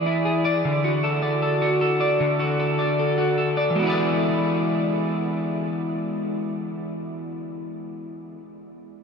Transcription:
Already playing: E3 G#4 D5
0.06 E4
0.25 G#4
0.45 D5
0.65 D3
0.84 F#4
1.03 A4
1.22 D5
1.42 A4
1.62 F#4
1.81 A4
2.00 D5
2.20 D3
2.40 F#4
2.60 A4
2.79 D5
2.99 A4
3.18 F#4
3.38 A4
3.57 D5
3.70 E3
3.75 G#3 B3
3.83 E4 G#4
3.90 D5

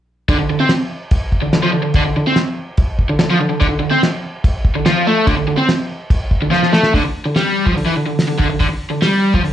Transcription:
0.29 D3, kick, crash
0.39 D3
0.50 D3
0.60 C4
0.69 snare, crash
1.11 kick, crash
1.32 kick
1.42 D3
1.53 D3, snare, crash
1.63 F3
1.73 D3
1.83 D3
1.94 D3, kick, crash
2.05 D3
2.16 D3
2.27 C4
2.36 snare, crash
2.77 kick, crash
2.99 kick
3.09 D3
3.19 D3, snare, crash
3.30 F3
3.40 D3
3.49 D3
3.60 D3, kick, crash
3.69 D3
3.80 D3
3.91 C4
4.03 snare, crash
4.44 kick, crash
4.65 kick
4.76 D3
4.86 F3, snare, crash
5.07 A3
5.26 D3, kick, crash
5.37 D3
5.47 D3
5.57 C4
5.69 snare, crash
6.10 kick, crash
6.31 kick
6.42 D3
6.51 F3, snare
6.63 snare
6.73 A3, snare
6.83 snare
6.94 D3, kick, open hi-hat
7.05 muted overdriven electric guitar stroke
7.26 D3
7.36 G3, snare, open hi-hat
7.66 F3, kick
7.76 D3, open hi-hat
7.85 E3
7.96 D3
8.06 D3
8.19 snare, open hi-hat
8.28 D3
8.39 D3, kick
8.50 D3
8.60 D3, kick, open hi-hat
8.70 muted overdriven electric guitar stroke
8.90 D3
9.02 G3, snare, open hi-hat
9.34 F3, kick
9.44 D3, open hi-hat

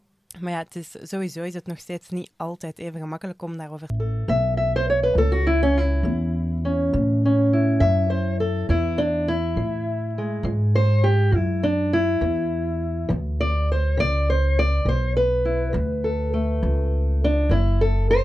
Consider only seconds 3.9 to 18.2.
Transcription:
Already playing: A1 E3 C#4 E5
4.00 A4
4.28 B1 A3 E5
4.57 E5
4.76 C5
4.90 C#5
5.03 B4
5.15 C#2 A3 A4
5.32 F#4
5.47 E4
5.63 C#4
5.77 E4
6.03 E2 A3
6.65 C#4
6.93 A2 A3
7.25 C#4
7.53 E4
7.80 F#2 A3 E5
8.10 C5
8.40 A4
8.69 E2 E3 E4
8.98 D4
9.28 E4
9.56 A2 E3
10.18 G#3
10.43 G#2 E3
10.75 C5
11.04 G4
11.32 F#2 E3 E4
11.63 D4
11.93 E4
12.21 E2 E3
13.09 D2 E3
13.41 D5
13.72 C5
13.97 C#2 E3 D5
14.30 C5
14.59 D5
14.85 B1 E3 C5
15.17 B4
15.45 E4
15.73 D2 D3
16.04 A4
16.34 A3
16.63 C#2
17.24 D4
17.49 F#1 D3 E4
17.81 A4
18.11 C5

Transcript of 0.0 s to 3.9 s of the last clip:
Maar ja, het is, sowieso is het nog steeds niet altijd even gemakkelijk om daarover